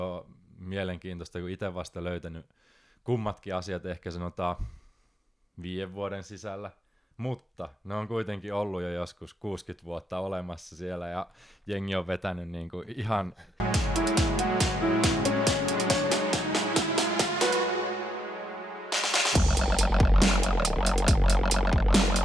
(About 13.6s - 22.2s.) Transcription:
Already playing: A2 F#3 G#3 F#4 C#5 G#5, riser
13.74 kick, snare, closed hi-hat
13.96 E4, closed hi-hat
14.07 closed hi-hat
14.17 kick, snare, closed hi-hat
14.39 F#4, closed hi-hat
14.60 kick, snare, closed hi-hat
14.82 E4
15.04 kick, snare, closed hi-hat
15.25 C#4, closed hi-hat
15.47 kick, snare, closed hi-hat
15.68 closed hi-hat
15.80 closed hi-hat
15.90 C#5, kick, snare, closed hi-hat
16.12 snare, closed hi-hat
16.33 kick, snare, closed hi-hat
16.55 snare
16.76 kick, snare, closed hi-hat
16.98 snare, closed hi-hat
17.19 kick, snare, closed hi-hat
17.41 B4, snare, closed hi-hat
17.52 closed hi-hat
18.92 snare
19.04 snare
19.14 snare
19.25 snare
19.35 F#1, kick, closed hi-hat, crash, sub drop
19.57 closed hi-hat
19.79 F#1, closed hi-hat
19.90 F#1
20.00 kick
20.12 F#1
20.22 snare, closed hi-hat
20.43 closed hi-hat
20.65 closed hi-hat
20.76 F#1
20.86 closed hi-hat
20.98 closed hi-hat
21.08 kick, closed hi-hat
21.19 F#1
21.30 closed hi-hat
21.41 F#1
21.51 closed hi-hat
21.73 kick
21.84 F#1
21.94 snare, closed hi-hat
22.16 closed hi-hat

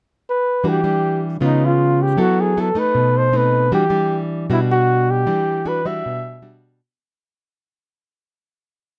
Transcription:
0.30 B4
0.64 E3 G3 D4 F#4
0.68 G4
0.84 G3 D4
1.41 C#3 G#3 B3 F4
1.45 D#4
1.65 F4
2.02 G4
2.17 F#3 B3 E4 F#4 A4
2.41 G#4
2.57 B3 E4 A4
2.75 A3 D#4 B4
2.95 B2
3.17 C5
3.33 A3 C4 D#4 B4
3.72 E3 G3 D4 F#4 G4
3.90 G3 D4
4.50 B2 G3 D4 E4 F#4
4.71 F#4
5.11 G4
5.26 E3 G3 D4
5.65 G3 D4 F#4 B4
5.85 G3 D4 F#4 E5
6.06 B2
6.42 G3 D4 F#4

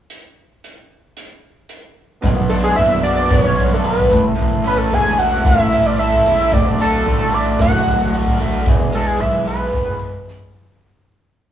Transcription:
0.10 closed hi-hat
0.64 closed hi-hat
1.17 closed hi-hat
1.69 closed hi-hat
2.21 B1 B2 B3 D4 F#4, kick, floor tom, shaker
2.49 D4 A4
2.64 G#4
2.76 F#1 B3 E5, floor tom, shaker
3.03 F#4 D5, shaker
3.18 shaker
3.29 B1 B3 C#5, kick, floor tom, shaker
3.58 D4, floor tom, shaker
3.73 A4
3.84 B4, shaker
3.98 floor tom
4.08 A1 A2 A3 E4 A4, kick, shaker
4.25 shaker
4.36 A1 A2, floor tom, shaker
4.65 C#4 B4, shaker
4.78 A4
4.90 E1 A3 G#5, floor tom, shaker
5.18 E4 F#5, shaker
5.33 shaker
5.45 A1 A3 E5, kick, floor tom, shaker
5.72 C#4, floor tom, shaker
5.86 D5
5.99 A4 E5, shaker
6.12 floor tom
6.25 E1 E4, shaker
6.40 shaker
6.52 D1 D2 D4 F#4 D5, kick, floor tom, shaker
6.79 D3 A4, shaker
7.06 A1 A2, floor tom, shaker
7.32 A3 D5, shaker
7.59 D1 A2 F#5, kick, floor tom, shaker
7.86 D3, floor tom, shaker
8.13 F#4, shaker
8.26 floor tom
8.40 D1 A3, shaker
8.54 shaker
8.66 E1 E2 G#3 B3 E4 G#4, kick, floor tom, shaker
8.93 G#3 A4, shaker
9.06 G#4, shaker
9.19 B1 E3 E5, floor tom, shaker
9.45 B3 B4, shaker
9.59 shaker
9.72 E1 E3, kick, floor tom, shaker
9.87 mid tom
9.99 G#3, floor tom, shaker
10.13 mid tom, shaker
10.26 E4, snare, shaker
10.40 floor tom, mid tom
10.51 B1 B3, shaker
10.66 shaker

